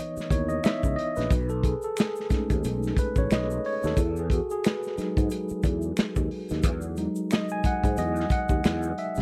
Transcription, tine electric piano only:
Already playing: E3 B3 D#4 C#5 D#5
0.31 B3 D#4 E4 C#5
0.49 D#5
0.64 E5
0.96 D#5
1.17 B4
1.50 A4
1.65 G#4
1.84 A4
1.99 G#4
2.29 G#3 A3 C#4 D#4
2.99 B4
3.18 C#5
3.33 D#5
3.66 C#5
3.86 A4
4.20 G#4
4.33 F#4
4.51 G#4
4.66 B4
4.98 F#3 G#3 D#4
6.97 F#3 G#3 D#4
7.32 D#5
7.52 G#5
7.66 F#5
7.99 D#5
8.32 F#5
8.99 E5

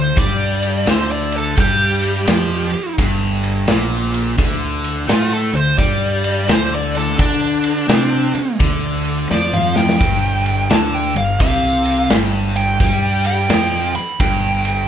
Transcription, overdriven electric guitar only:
Already playing: D3
0.16 G3
0.86 D3
1.56 G3
2.27 F3
2.72 muted overdriven electric guitar stroke
2.98 G2
3.68 A#2
4.38 D3
5.07 A3
5.53 D3
5.78 G3
6.48 D3
7.17 D4
7.88 C4
8.34 muted overdriven electric guitar stroke
8.59 D3
9.31 F3
9.99 G2
10.69 D3
11.14 G2
11.39 C3
12.10 G2
12.80 G3
13.50 F3
13.94 muted overdriven electric guitar stroke
14.20 G2

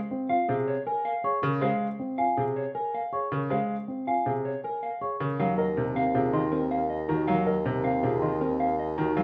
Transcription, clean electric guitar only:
0.29 F5
0.48 G#4
0.68 C#5
0.87 A#4
1.05 F5
1.24 C#5
1.43 A#4
1.62 F5
2.18 F5
2.37 G#4
2.56 C#5
2.75 A#4
2.94 F5
3.13 C#5
3.32 A#4
3.51 F5
4.08 F5
4.26 G#4
4.45 C#5
4.64 A#4
4.83 F5
5.02 C#5
5.20 A#4
5.39 F5
5.58 D#5
5.77 A#4
5.96 F5
6.15 G#4
6.33 D#5
6.52 A#4
6.71 F5
6.90 D#5
7.09 A#4
7.28 F5
7.47 D#5
7.65 A#4
7.84 F5
8.03 G#4
8.22 D#5
8.41 A#4
8.60 F5
8.79 D#5
8.98 A#4
9.17 F5

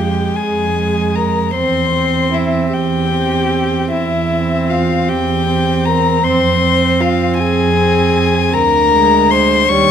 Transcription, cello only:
Already playing: F2
0.36 F2
1.56 E2
2.73 E2
3.92 E2
5.09 E2
6.24 F2
7.39 F2
8.54 D2
9.70 D#2

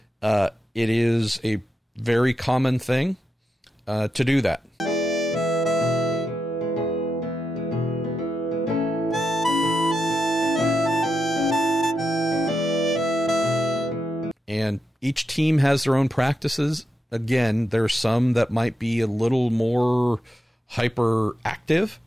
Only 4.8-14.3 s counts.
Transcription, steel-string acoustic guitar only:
Already playing: E3 G#3 B3
4.86 E2 G#4
5.33 E3 B3
5.65 G#3
5.80 B2 G#4
6.12 B3
6.27 E3
6.61 G#3
6.76 E2 G#4
7.22 E3 B3
7.56 G#3
7.71 B2 G#4
8.04 B3
8.19 E3
8.51 G#3
8.66 A2 E3 C#4 E4 A4
9.13 E3 E4
9.47 C#4
9.62 E3 A4
9.94 E4
10.10 E3
10.42 C#4
10.57 A#2 E3 C#4 E4 G4
11.04 E3 E4
11.36 C#4
11.50 E3 G4
11.83 E4
11.99 E3
12.32 C#4
12.46 E2 E3 G#3 B3 G#4
12.96 E3 B3
13.27 G#3
13.43 B2 G#4
13.76 B3
13.91 E3
14.23 G#3

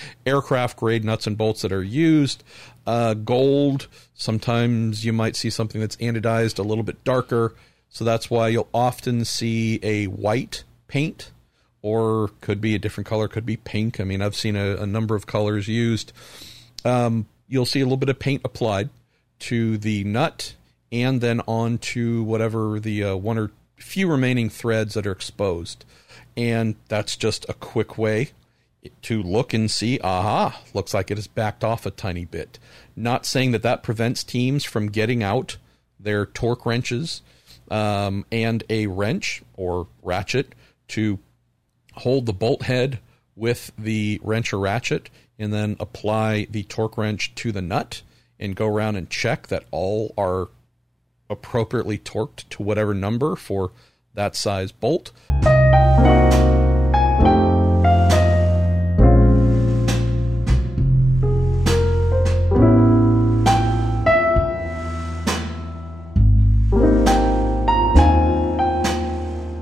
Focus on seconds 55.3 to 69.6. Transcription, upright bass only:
55.42 C2
57.20 F2
58.98 A#1
60.48 B1
60.78 F1
62.56 A1
64.07 muted upright bass stroke
64.36 E2
66.16 G#1
67.95 D#2

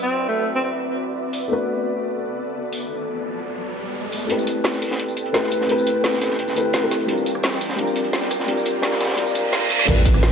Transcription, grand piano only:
Already playing: F#3 C4 D4 E4 B4
1.48 A3 B3 D4 F#4
1.53 B4
4.27 A3 C4 E4 G4
4.32 B4
5.33 A3 C4 E4 G4 B4
5.67 A3 C4 E4 G4
5.71 B4
6.55 A3 C4 E4 G4 B4
6.81 A3 C4 E4 G4 B4
7.06 G3 C4 D4 F4
7.11 A#4
7.76 G3 C4 D4 F4
7.81 A#4
8.46 G3 C4 D4 F4
8.51 A#4
8.81 G3 C4 D4 F4
8.85 A#4
9.15 G3 C4 D4 F4
9.20 A#4
9.33 G3 C4 D4 F4
9.38 A#4
9.50 G3 C4 D4 F4
9.55 A#4
9.68 G3 C4 D4 F4
9.73 A#4
9.85 A3 C4 E4 G4
9.90 B4

